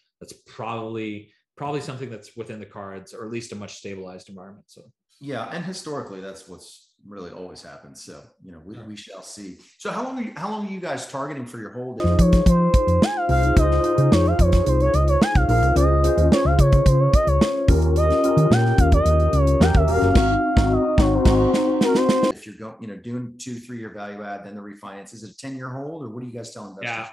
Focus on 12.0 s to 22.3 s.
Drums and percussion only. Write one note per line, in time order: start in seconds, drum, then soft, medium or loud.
12.06 snare soft
12.19 kick medium
12.19 closed hi-hat medium
12.32 kick medium
12.32 snare soft
12.32 closed hi-hat soft
12.46 kick medium
12.46 closed hi-hat medium
12.74 kick medium
12.74 closed hi-hat medium
12.88 closed hi-hat medium
13.02 snare loud
13.29 open hi-hat medium
13.43 closed hi-hat soft
13.57 kick loud
13.57 closed hi-hat medium
13.71 snare soft
13.84 closed hi-hat medium
13.98 closed hi-hat soft
14.12 snare loud
14.25 closed hi-hat soft
14.39 kick medium
14.39 closed hi-hat medium
14.52 kick medium
14.52 snare soft
14.52 closed hi-hat soft
14.66 closed hi-hat medium
14.80 closed hi-hat soft
14.94 closed hi-hat medium
15.08 closed hi-hat medium
15.22 snare medium
15.35 kick medium
15.35 closed hi-hat soft
15.49 open hi-hat medium
15.63 closed hi-hat soft
15.76 closed hi-hat medium
16.04 closed hi-hat medium
16.18 closed hi-hat soft
16.32 snare loud
16.59 kick medium
16.59 closed hi-hat medium
16.72 kick medium
16.72 closed hi-hat soft
16.86 kick medium
16.86 closed hi-hat medium
17.13 kick medium
17.13 closed hi-hat medium
17.27 closed hi-hat medium
17.41 snare loud
17.68 kick medium
17.68 open hi-hat medium
17.82 closed hi-hat medium
17.96 closed hi-hat medium
18.10 snare soft
18.10 closed hi-hat soft
18.24 closed hi-hat medium
18.38 closed hi-hat soft
18.52 snare loud
18.65 snare soft
18.78 kick medium
18.78 closed hi-hat medium
18.92 kick medium
18.92 closed hi-hat soft
19.06 closed hi-hat medium
19.20 closed hi-hat soft
19.33 closed hi-hat medium
19.47 closed hi-hat soft
19.61 snare medium
19.74 kick medium
19.74 closed hi-hat soft
19.88 open hi-hat medium
20.02 snare soft
20.02 closed hi-hat soft
20.15 kick loud
20.15 snare loud
20.15 crash medium
20.57 kick loud
20.57 snare loud
20.98 kick loud
20.98 snare medium
21.25 kick loud
21.25 snare medium
21.25 crash medium
21.54 snare medium
21.81 snare medium
21.95 snare medium
22.09 snare loud
22.23 snare medium